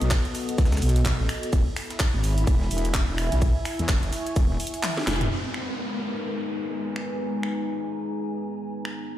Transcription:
Already playing: B3 F#4 A4 D#5
0.01 B1, closed hi-hat
0.11 kick, snare, clap, closed hi-hat, ride, shaker
0.25 closed hi-hat
0.35 snare, open hi-hat, shaker
0.49 closed hi-hat
0.58 C#2, kick, snare, closed hi-hat, ride, shaker
0.65 snare, shaker
0.72 snare, shaker
0.77 snare, shaker
0.82 B1, open hi-hat, shaker
0.89 closed hi-hat
0.96 closed hi-hat
1.05 kick, snare, clap, closed hi-hat, ride, shaker
1.20 A1
1.29 finger snap, open hi-hat, shaker
1.43 closed hi-hat
1.53 E1 E4 E5 G#5 B5, kick, closed hi-hat, ride, shaker
1.77 finger snap, open hi-hat, shaker
1.90 snare, closed hi-hat
2.00 kick, snare, clap, closed hi-hat, ride, shaker
2.14 G#1
2.24 open hi-hat, shaker
2.38 closed hi-hat
2.47 E1, kick, closed hi-hat, ride, shaker
2.61 snare
2.71 E1, open hi-hat, shaker
2.78 closed hi-hat
2.85 closed hi-hat
2.94 kick, snare, clap, closed hi-hat, ride, shaker
3.08 E1
3.18 finger snap, open hi-hat, shaker
3.32 B1, closed hi-hat
3.42 C#6, kick, closed hi-hat, ride, shaker
3.65 finger snap, open hi-hat, shaker
3.79 E2, closed hi-hat
3.89 F#1, kick, snare, clap, closed hi-hat, ride, shaker
4.03 closed hi-hat
4.13 snare, open hi-hat, shaker
4.27 closed hi-hat
4.36 E1, kick, closed hi-hat, ride, shaker
4.60 open hi-hat, shaker
4.67 closed hi-hat
4.74 closed hi-hat
4.83 snare, clap, closed hi-hat, high tom, ride, shaker
4.97 snare
5.07 E1, finger snap, snare, open hi-hat, shaker
5.21 closed hi-hat, mid tom
5.31 G#3 D#4 A#4 B4, downlifter
5.40 B3
5.54 finger snap
5.66 A#5
5.99 G#5
6.96 finger snap
7.20 G#4
7.43 finger snap
8.85 finger snap
9.09 A#2 A#3 C#4 C#5 E5

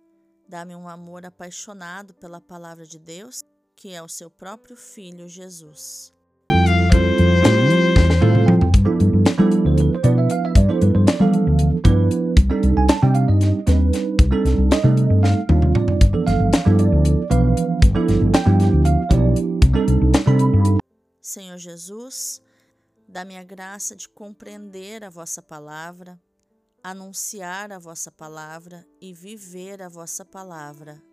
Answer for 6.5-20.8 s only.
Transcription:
Already playing: G3 C4 E4 F4 A4 G5
6.53 F2
6.66 F5, closed hi-hat
6.91 G3 C4 E4 F4 A4 C5, kick, closed hi-hat
7.18 F2, closed hi-hat
7.42 A2 G3 C4 E4 F4 G4, snare, closed hi-hat
7.70 F3, closed hi-hat
7.96 E2, kick, snare
8.10 snare
8.20 A2 G3 C4 E4 F4 A4 F5, high tom
8.35 mid tom
8.46 F3 G5, mid tom
8.61 F2, floor tom
8.74 G2, kick, closed hi-hat
8.85 F3 B3 D4 E4 A4
9.00 G2, closed hi-hat
9.13 G2
9.25 snare, closed hi-hat
9.38 F3 G3 B3 D4 E4 A4
9.51 closed hi-hat
9.65 D2 C5
9.78 B4, closed hi-hat
9.94 C5
10.03 B2 F3 B3 D4 E4 B4 D5, closed hi-hat
10.18 E5
10.30 F5, closed hi-hat
10.45 E5
10.55 G2 D5, kick, closed hi-hat
10.69 F3 B3 D4 E4 A4 C5
10.81 G2 B4, closed hi-hat
10.95 G2 C5
11.07 D5, snare, closed hi-hat
11.20 E3 F3 G3 B3 D4 A4 F5
11.33 closed hi-hat
11.47 D2
11.59 closed hi-hat
11.84 G2 F3 B3 D4 E4 B4, kick, closed hi-hat
12.11 closed hi-hat
12.37 C2, kick, closed hi-hat
12.50 G3 C4 D4 D#4 A4
12.63 C2, closed hi-hat
12.76 C2 G#5
12.89 A5, snare, closed hi-hat
13.02 C3 G3 C4 D4 D#4 G4 G5
13.14 F5, closed hi-hat
13.28 G2 D#5
13.41 snare, closed hi-hat
13.67 D#2 G3 C4 D4 D#4 B4, snare, closed hi-hat
13.93 snare, closed hi-hat
14.19 C2, kick, closed hi-hat
14.31 G3 C4 D4 D#4 A4
14.45 C2, snare, closed hi-hat
14.58 C2
14.71 D#5, snare, closed hi-hat
14.83 C3 G3 A3 C4 D#4 A4
14.97 closed hi-hat
15.10 G2
15.23 F5, snare
15.49 D#2 G3 C4 D4 D#4 F4, high tom
15.62 mid tom
15.75 D5, mid tom
15.88 floor tom
16.01 G1, kick, closed hi-hat
16.13 E3 F3 B3 D4 A4
16.27 G1 F5, snare, closed hi-hat
16.40 G1
16.53 snare, closed hi-hat
16.65 G2 F3 B3 D4 E4 A4
16.79 D5, closed hi-hat
16.92 D2
17.05 closed hi-hat
17.30 B1 E3 F3 B3 D4 B4 F5, closed hi-hat
17.57 closed hi-hat
17.82 G1, kick, closed hi-hat
17.94 F3 B3 D4 E4 A4
18.08 G1, snare, closed hi-hat
18.21 G1
18.34 G5, snare, closed hi-hat
18.45 G2 F3 B3 D4 E4 G4
18.60 snare, closed hi-hat
18.73 D2
18.85 F5, closed hi-hat
19.09 B1 F3 B3 D4 E4 G4 C#5, kick, closed hi-hat
19.14 D5
19.36 closed hi-hat
19.62 C2, kick, closed hi-hat
19.73 G3 C4 D4 D#4 A4
19.88 C2, closed hi-hat
20.01 C2
20.14 snare, closed hi-hat
20.26 C3 G3 C4 D4 D#4 A4 B5
20.39 closed hi-hat
20.53 G2
20.65 closed hi-hat

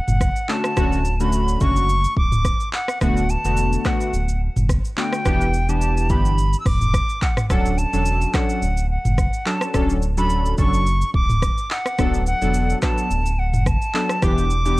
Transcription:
Already playing: F#5
0.08 F#1, mid tom, shaker
0.21 kick, cross-stick, shaker
0.36 shaker
0.49 D3 A3 C#4 F#4 A5, clap
0.64 cross-stick, shaker
0.77 D1 D3 A3 C#4 F#4, kick, cross-stick, shaker
0.92 shaker
1.05 shaker
1.20 D3 A3 C#4 F#4 B5, shaker
1.33 shaker
1.48 shaker
1.61 F#1 D3 A3 C#4 F#4 C#6, kick, shaker
1.76 shaker
1.89 shaker
2.04 shaker
2.17 D1 D6, kick
2.32 mid tom, shaker
2.45 kick, cross-stick, shaker
2.60 shaker
2.73 F#5, clap
2.88 cross-stick, shaker
3.01 D1 D3 A3 B3 F#4 F#5, kick, cross-stick, shaker
3.17 shaker
3.29 A5, shaker
3.45 E1 D3 A3 B3 F#4, shaker
3.57 shaker
3.73 shaker
3.85 D3 A3 B3 F#4 F#5, kick, cross-stick, clap, shaker
4.01 shaker
4.14 D1, shaker
4.29 shaker
4.56 F#1, mid tom, shaker
4.69 kick, cross-stick, shaker
4.85 shaker
4.97 D3 A3 B3 F#4 G5, clap
5.13 cross-stick, shaker
5.25 E1 E3 B3 D4 G4, kick, cross-stick, shaker
5.41 shaker
5.54 shaker
5.69 E3 B3 D4 G4 A5, shaker
5.81 shaker
5.97 shaker
6.09 G1 E3 B3 D4 G4 B5, kick, shaker
6.25 shaker
6.38 shaker
6.53 shaker
6.60 E6
6.65 E1 D6, kick, cross-stick, mid tom, open hi-hat, shaker
6.81 mid tom, shaker
6.94 kick, cross-stick, shaker
7.09 shaker
7.22 F#5, kick, clap, shaker
7.37 cross-stick, mid tom, shaker
7.50 D1 F#3 C#4 D4 A4 F#5, kick, cross-stick, shaker
7.65 shaker
7.78 A5, shaker
7.93 E1 F#3 C#4 D4 A4, shaker
8.05 shaker
8.21 shaker
8.34 F#3 C#4 D4 A4 F#5, kick, cross-stick, clap, shaker
8.49 shaker
8.62 D1, shaker
8.77 shaker
8.90 F#5
9.05 F#1, mid tom, shaker
9.18 kick, cross-stick, shaker
9.33 shaker
9.46 F#3 C#4 D4 A4 A5, clap
9.61 cross-stick, shaker
9.74 D1 F#3 C#4 D4 A4, kick, cross-stick, shaker
9.90 shaker
10.02 shaker
10.17 F#3 C#4 D4 A4 B5, shaker
10.30 shaker
10.46 shaker
10.58 F#1 F#3 C#4 D4 A4 C#6, kick, shaker
10.74 shaker
10.87 shaker
11.02 shaker
11.14 D1 D6, kick
11.29 mid tom, shaker
11.42 kick, cross-stick, shaker
11.58 shaker
11.70 F#5, clap
11.85 cross-stick, shaker
11.98 D1 F#3 B3 D4 A4, kick, cross-stick, shaker
12.14 shaker
12.26 F#5, shaker
12.42 E1 F#3 B3 D4 A4, shaker
12.54 shaker
12.70 shaker
12.82 F#3 B3 D4 A4 A5, kick, cross-stick, clap, shaker
12.98 shaker
13.11 D1, shaker
13.26 shaker
13.39 F#5
13.54 F#1, mid tom, shaker
13.66 A5, kick, cross-stick, shaker
13.82 shaker
13.94 F#3 B3 D4 A4, clap
14.10 cross-stick, shaker
14.22 E1 E3 B3 D4 G4 D6, kick, cross-stick, shaker
14.38 shaker
14.51 shaker
14.66 E3 B3 D4 G4, shaker

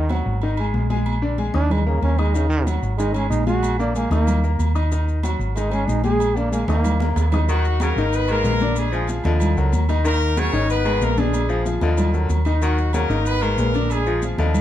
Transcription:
Already playing: D#2 D#3
0.09 F#3 F#4 F#5, high conga, low agogo
0.26 G#1, high conga
0.42 D#3 D#4 D#5, high conga, low agogo
0.57 G#3 G#4 G#5, high conga, low agogo
0.74 A#1, high conga, low timbale
0.90 G#3 G#4 G#5, high conga, low agogo
1.06 high conga, low agogo
1.22 D3 D4 D5, high conga
1.38 G#3 G#4 G#5, high conga, low agogo
1.54 D#2 D4 D#4 D#5 D#6, high conga, low agogo
1.70 G#3, high conga, low conga, low agogo
1.86 C#3 A#3 A#4 A#5, high conga
2.02 D#2 C#4, high conga, low timbale, low agogo
2.19 G#3 D#4 D#5 D#6, low agogo
2.34 C#3 D#3 D#4 D#5, low agogo, maracas
2.50 D#3, high conga, maracas
2.67 F#3 F#4 F#5, high conga, low agogo, maracas
2.82 G#1, high conga, maracas
2.98 D#3 G#3 D#4 D#5, high conga, low agogo, maracas
3.14 G#3 C#4 G#4 G#5, high conga, low agogo, maracas
3.30 A#1 D#4, high conga, maracas
3.47 G#3 F#4 G#4 G#5, high conga, low agogo, maracas
3.63 high conga, low agogo, maracas
3.79 D3 A#3 D4 D5, maracas
3.95 G#3 A#3 G#4 G#5, high conga, low agogo, maracas
4.10 D#2 A#3 D#4 D#5 D#6, high conga, low agogo, maracas
4.27 high conga, low conga, low agogo, maracas
4.44 A#3 A#4 A#5, high conga, maracas
4.59 D#2, high conga, low agogo, maracas
4.75 D#4 D#5 D#6, low agogo, maracas
4.92 D#3 D#4 D#5, high conga, low agogo, maracas
5.08 high conga, maracas
5.23 F#3 F#4 F#5, high conga, low agogo, maracas
5.39 G#1, high conga, maracas
5.55 D#3 G#3 D#4 D#5, high conga, low agogo, maracas
5.72 G#3 C#4 G#4 G#5, high conga, low agogo, maracas
5.88 A#1 D#4, high conga, maracas
6.04 G#3 G#4 G#5, high conga, low agogo, maracas
6.20 high conga, low agogo, maracas
6.36 D3 A#3 D4 D5, high conga, maracas
6.52 G#3 A#3 G#4 G#5, high conga, low agogo, maracas
6.68 D#2 A#3 D#4 D#5 D#6, high conga, high timbale, low agogo, maracas
6.84 high conga, low conga, high timbale, low agogo, maracas
7.00 A#3 A#4 A#5, high conga, low timbale, maracas
7.16 D#2, low timbale, low agogo, maracas
7.32 D#4 D#5 D#6, low conga, low timbale, low agogo, maracas
7.48 D#3 F#3 D#4 F#4 D#5, high conga, low agogo, maracas
7.65 high conga, maracas
7.80 C#3 F#3 A#3 F#4 A#4, high conga, low agogo, maracas
7.96 G#1 D#3 D#4 D#5, high conga, maracas
8.12 B3 B4, high conga, low agogo, maracas
8.28 D#3 G#3 A#3 G#4 A#4 B4, high conga, low agogo, maracas
8.44 A#1 G#3 G#4 B4, high conga, low timbale, maracas
8.60 D3 D4 D5, high conga, low agogo, maracas
8.76 G#3 G#4, high conga, low agogo, maracas
8.92 F3 F4 G#4, high conga, maracas
9.07 F3 F4 G#4, high conga, low agogo, maracas
9.24 D#2 D3 F3 F4 D#5, high conga, low agogo, maracas
9.40 high conga, low conga, low agogo, maracas
9.56 C#2 F#3 F#4 A#4, high conga, maracas
9.72 D#2, high conga, low agogo, maracas
9.89 D#3 D#4 D#5, low agogo, maracas
10.04 D#3 A#3 D#4 A#4 D#5, low agogo, maracas
10.21 maracas
10.37 C#3 F#3 C#4 F#4 A#4 C#5, high conga, low agogo, maracas
10.53 G#1 D#3 D#4 D#5, high conga, maracas
10.70 B3 B4, high conga, low agogo, maracas
10.85 D#3 G#3 G#4 B4, high conga, low agogo, maracas
11.01 A#1 G#3 A#3 G#4 A#4 B4, high conga, low timbale, maracas
11.17 D3 G#3 D4 G#4 D5, high conga, low agogo, maracas
11.34 high conga, low agogo, maracas
11.48 F3 F4 G#4, high conga, maracas
11.66 F3 F4 G#4, high conga, low agogo, maracas
11.81 D#2 D3 F3 F4 D#5, high conga, low agogo, maracas
11.97 high conga, low conga, low agogo, maracas
12.14 F#3 F#4 A#4, high conga, maracas
12.29 D#2, high conga, low agogo, maracas
12.45 D#3 D#4 D#5, low agogo, maracas
12.61 D#3 F#3 D#4 F#4 D#5, high conga, low agogo, maracas
12.78 high conga, maracas
12.93 C#3 F#3 A#3 F#4 A#4, high conga, low agogo, maracas
13.09 G#1 D#3 D#4 D#5, high conga, maracas
13.25 B3 B4, high conga, low agogo, maracas
13.41 D#3 G#3 A#3 G#4 A#4 B4, high conga, low agogo, maracas
13.58 A#1 G#3 G#4 B4, high conga, low timbale, maracas
13.74 D3 D4 D5, high conga, low agogo, maracas
13.90 G#3 G#4, high conga, low agogo, maracas
14.06 F3 F4 G#4, high conga, maracas
14.22 F3 F4 G#4, high conga, low agogo, maracas
14.38 D#2 D3 F3 F4 D#5, high conga, low agogo, maracas
14.54 high conga, low conga, low agogo, maracas

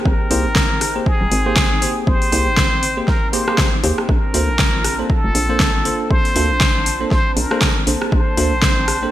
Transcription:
Already playing: A#3 C4 D#4 G4 G#4 C5 G5
0.06 G#1 A#4 C5, kick
0.30 C2 A#3 G4 G#4 C5, open hi-hat
0.45 G#1
0.56 kick, snare
0.81 cross-stick, open hi-hat
0.95 A#3 G4 G#4 C5
1.06 G#4, kick
1.21 D#1
1.32 G#1, open hi-hat
1.46 A#3 G4 G#4 C5
1.56 kick, snare
1.82 A#3 G4 G#4 C5, open hi-hat
2.07 G#1 C5, kick
2.22 open hi-hat
2.32 C2 A#3 G4 G#4 C5, open hi-hat
2.47 G#1
2.57 kick, snare
2.83 open hi-hat
2.97 A#3 G4 G#4 C5
3.08 A#4, kick, snare
3.33 A#3 G4 G#4 C5, open hi-hat
3.48 A#3 G4 G#4 C5, cross-stick
3.58 kick, snare
3.83 D#2 A#3 G4 G#4 C5, open hi-hat
3.98 cross-stick
4.09 A#1 D4 F4 A#4 A5, kick
4.34 D2 A#3 D4 A4 C5, open hi-hat
4.49 A#1
4.59 kick, snare
4.84 cross-stick, open hi-hat
4.99 A#3 D4 A4 C5
5.10 A4, kick
5.24 F1
5.35 A#1, open hi-hat
5.49 A#3 D4 A4 C5
5.60 kick, snare
5.85 A#3 D4 A4 C5, open hi-hat
6.11 A#1 C5, kick
6.25 open hi-hat
6.35 D2 A#3 D4 A4 C5, open hi-hat
6.50 A#1
6.61 kick, snare
6.86 open hi-hat
7.00 A#3 D4 A4 C5
7.11 A#1 C5, kick, snare
7.37 A#1 A#4, open hi-hat
7.51 A#3 D4 A4 C5, cross-stick
7.61 kick, snare
7.87 A#1 A#3 D4 A4 C5, open hi-hat
8.02 cross-stick
8.12 A#1 C5 G5, kick
8.37 D2 A#3 D4 A4 C5, open hi-hat
8.52 A#1
8.62 kick, snare
8.88 cross-stick, open hi-hat
9.02 A#3 D4 A4 C5

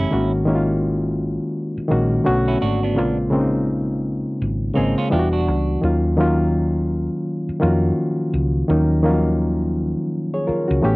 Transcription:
Already playing: E3 A3 B3 C#4 E4 G4
0.00 C#4
0.10 G#1 D#3 G#3 A#3 C#4 F#4
0.45 D#3 G#3 A#3 C#4 E4
0.55 F4
1.77 muted fingered electric bass stroke
1.88 A#1 D#3 G#3 A#3 C#4 F#4
2.24 B1 D3 A3 B3 C#4 F#4
2.48 C#4 E4
2.62 G#1 D4 F#4
2.83 B3 D4
2.95 A#1 C#3 G#3 A#3 C4 F4
3.30 C#3 G#3 A#3 C4 C#4
3.40 D#4
4.42 G#1
4.74 G#1 C#3 G#3 A#3 C4 D#4 G#4
4.98 C#4 F4
5.10 E1 E3 G3 B3 D4 E4 F4 G4
5.19 F#4
5.33 D4 F#4
5.48 C#2
5.82 D#2 D#3 F#3 A#3 C#4 F4
6.17 D#3 F#3 A#3 C#4 F4
7.49 muted fingered electric bass stroke
7.60 F2 D#3 F3 A#3 C#4 F4
7.67 F#4
8.33 C#2
8.68 D#2 D#3 F#3 A#3 C#4 D#4
9.02 D#3 F3 A#3 C#4 F4
9.10 F#3
10.34 G#4 C#5
10.47 F4 A#4, muted fingered electric bass stroke
10.68 C#2 C#4 F#4
10.81 A1 E3 A3 B3 C#4 G4

